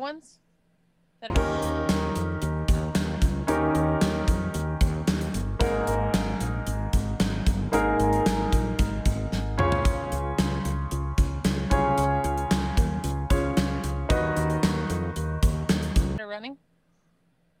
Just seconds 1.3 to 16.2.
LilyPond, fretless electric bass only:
\new Staff \with { instrumentName = "Fretless electric bass" } { \clef bass \time 4/4 \key ees \mixolydian \tempo 4 = 113 ees,8 ees,8 ees,8 f,8 ees,8 ees,8 ees,8 des,8 | ees,8 ees,8 ees,8 f,8 ees,8 ees,8 ees,8 g,,8 | aes,,8 aes,,8 aes,,8 bes,,8 aes,,8 aes,,8 aes,,8 g,,8 | aes,,8 aes,,8 aes,,8 bes,,8 aes,,8 aes,,8 aes,,8 des,8~ |
des,8 des,8 des,8 des,8 des,8 des,8 des,8 c,8 | des,8 des,8 des,8 ees,8 des,8 des,8 des,8 des,8 | dis,8 dis,8 dis,8 f,8 dis,8 dis,8 dis,8 des,8 | }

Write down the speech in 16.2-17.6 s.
are running?